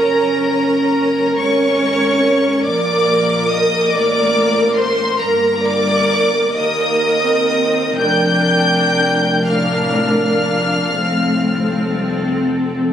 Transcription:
0.00 1.39 F#1 medium
0.00 1.39 F#2 medium
0.00 1.39 C#4 medium
0.00 1.35 A#4 loud
0.00 1.39 A#4 medium
0.00 1.34 A#5 loud
1.38 2.64 G#1 medium
1.38 2.64 G#2 medium
1.38 2.65 C#4 medium
1.38 2.65 A#4 medium
1.38 2.67 C#5 loud
1.38 2.64 C#6 loud
2.65 3.91 A#1 medium
2.65 3.91 A#2 medium
2.65 3.92 A#3 medium
2.65 3.92 A#4 medium
2.65 3.49 D5 loud
2.65 3.49 D6 loud
3.49 3.92 D#5 loud
3.49 3.93 D#6 loud
3.90 5.20 A1 medium
3.90 5.20 A2 medium
3.90 5.18 A#4 medium
3.90 4.77 D5 loud
3.90 4.75 D6 loud
3.95 5.18 A#3 medium
4.74 5.20 C5 loud
4.74 5.18 C6 loud
5.18 6.56 G1 medium
5.18 6.55 G2 medium
5.18 6.53 A#3 medium
5.18 5.64 A#4 medium
5.18 6.54 A#4 medium
5.18 5.63 A#5 loud
5.62 6.55 D5 loud
5.62 6.55 D6 loud
6.54 7.95 D#2 medium
6.54 7.24 A#3 medium
6.54 7.95 A#4 medium
6.54 7.98 D#5 loud
6.54 7.98 D#6 loud
7.26 7.98 C4 medium
7.97 10.90 F1 medium
7.97 9.35 F2 medium
7.97 9.45 D4 medium
7.97 9.45 A#4 medium
7.97 9.45 G5 loud
7.97 9.44 G6 loud
9.46 10.41 A2 loud
9.46 10.91 D4 medium
9.46 10.91 A#4 medium
9.46 12.43 F5 medium
9.46 12.43 F6 loud
10.44 10.94 A#2 medium
10.93 12.93 F1 medium
10.93 11.94 A2 medium
10.93 12.93 C4 medium
10.93 12.93 A4 medium
11.94 12.43 G2 medium
12.42 12.93 F2 medium

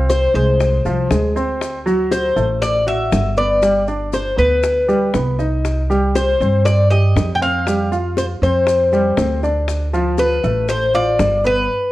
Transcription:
0.00 0.29 C2 medium
0.00 0.26 C4 medium
0.00 0.27 C5 medium
0.10 0.34 C5 medium
0.10 high bongo medium
0.10 maracas medium
0.34 0.82 C2 medium
0.34 0.76 G#3 medium
0.34 0.77 G#4 medium
0.34 1.32 C5 medium
0.34 maracas soft
0.60 high bongo medium
0.60 maracas medium
0.85 1.09 C2 medium
0.85 1.06 F3 medium
0.85 1.06 F4 medium
0.85 high bongo soft
0.85 maracas soft
1.10 2.30 D2 medium
1.10 1.31 G#3 medium
1.10 1.32 G#4 medium
1.10 high bongo medium
1.10 low bongo medium
1.10 maracas medium
1.36 1.77 C4 medium
1.36 1.77 C5 medium
1.36 high bongo soft
1.36 maracas soft
1.61 high bongo medium
1.61 maracas medium
1.86 2.27 F#3 medium
1.86 2.28 F#4 medium
1.86 maracas soft
2.12 2.61 C5 medium
2.12 high bongo medium
2.12 maracas medium
2.36 3.08 A1 medium
2.36 2.78 A3 medium
2.36 2.78 A4 medium
2.36 maracas soft
2.62 2.88 D5 medium
2.62 high bongo medium
2.62 maracas medium
2.87 3.28 F#4 medium
2.87 3.37 E5 loud
2.87 3.28 F#5 medium
2.87 maracas soft
3.12 4.32 G1 medium
3.12 high bongo medium
3.12 low bongo medium
3.12 maracas medium
3.37 3.58 B3 medium
3.37 3.58 B4 medium
3.37 4.09 D5 medium
3.37 maracas soft
3.62 3.83 G3 medium
3.62 3.83 G4 medium
3.62 high bongo medium
3.62 maracas medium
3.88 4.29 D4 medium
3.88 4.30 D5 medium
3.88 high bongo soft
3.88 maracas soft
4.13 4.40 C5 medium
4.13 high bongo medium
4.13 maracas medium
4.38 5.10 D2 medium
4.38 4.80 B3 medium
4.38 4.80 B4 medium
4.38 5.35 B4 medium
4.38 maracas soft
4.63 high bongo medium
4.63 maracas medium
4.88 5.09 G3 medium
4.88 5.09 G4 medium
4.88 high bongo soft
4.88 maracas soft
5.14 6.34 C2 medium
5.14 5.34 B3 medium
5.14 5.35 B4 medium
5.14 high bongo medium
5.14 low bongo medium
5.14 maracas medium
5.39 5.80 D#4 medium
5.39 5.80 D#5 medium
5.39 high bongo soft
5.39 maracas soft
5.65 high bongo medium
5.65 maracas medium
5.89 6.31 G3 medium
5.89 6.31 G4 medium
5.89 maracas soft
6.15 6.65 C5 medium
6.15 high bongo medium
6.15 maracas medium
6.40 7.12 G2 medium
6.40 6.82 C4 medium
6.40 6.82 C5 medium
6.40 maracas soft
6.65 6.90 D5 medium
6.65 high bongo medium
6.65 maracas medium
6.90 7.32 G4 medium
6.90 7.31 D#5 medium
6.90 7.33 G5 medium
6.90 maracas soft
7.15 8.35 F2 medium
7.15 high bongo medium
7.15 low bongo medium
7.15 maracas medium
7.35 7.42 G5 medium
7.41 7.62 C4 medium
7.41 7.62 C5 medium
7.41 8.13 F5 loud
7.41 maracas soft
7.67 7.88 G3 medium
7.67 7.88 G4 medium
7.67 high bongo medium
7.67 maracas medium
7.92 8.33 F4 medium
7.92 8.33 F5 medium
7.92 high bongo soft
7.92 maracas soft
8.17 8.24 C5 medium
8.17 high bongo medium
8.17 maracas medium
8.42 9.14 F2 medium
8.42 8.84 C4 medium
8.42 8.84 C5 medium
8.42 9.40 C5 medium
8.42 maracas soft
8.67 high bongo medium
8.67 maracas medium
8.92 9.13 G3 medium
8.92 9.14 G4 medium
8.92 high bongo soft
8.92 maracas soft
9.17 10.37 D2 medium
9.17 9.38 C4 medium
9.17 9.39 C5 medium
9.17 high bongo medium
9.17 low bongo medium
9.17 maracas medium
9.43 9.85 D4 medium
9.43 9.85 D5 medium
9.43 high bongo soft
9.43 maracas soft
9.68 high bongo medium
9.68 maracas medium
9.93 10.35 F3 medium
9.93 10.35 F4 medium
9.93 maracas soft
10.18 10.69 B4 medium
10.18 high bongo medium
10.18 maracas medium
10.44 11.16 A1 medium
10.44 10.85 A3 medium
10.44 10.85 A4 medium
10.44 maracas soft
10.69 10.93 C5 loud
10.69 high bongo medium
10.69 maracas medium
10.94 11.36 F4 medium
10.94 11.46 D5 loud
10.94 11.36 F5 medium
10.94 maracas soft
11.19 11.66 G1 medium
11.19 high bongo medium
11.19 low bongo medium
11.19 maracas medium
11.44 11.65 B3 medium
11.44 11.65 B4 medium
11.44 11.91 B4 medium
11.44 maracas soft

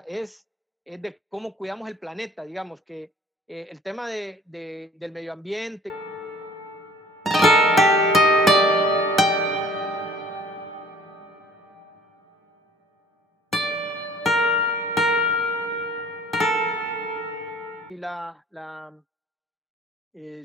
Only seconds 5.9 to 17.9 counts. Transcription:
5.90 6.58 A4 medium
7.26 7.50 A#5 soft
7.31 8.14 D#5 soft
7.31 8.68 G5 soft
7.31 7.48 A5 soft
7.39 9.26 A#4 medium
7.39 8.21 D5 soft
7.44 9.34 A4 medium
7.77 9.81 G4 medium
8.15 8.53 D#5 medium
8.47 10.07 D5 loud
9.18 12.74 G5 loud
13.53 15.13 D5 medium
14.26 14.96 A#4 medium
14.97 16.33 A#4 medium
16.33 16.46 A#4 soft
16.40 17.90 A4 medium

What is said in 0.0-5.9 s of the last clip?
es, es, de cómo cuidamos el planeta, digamos, que eh, el tema de, del medio ambiente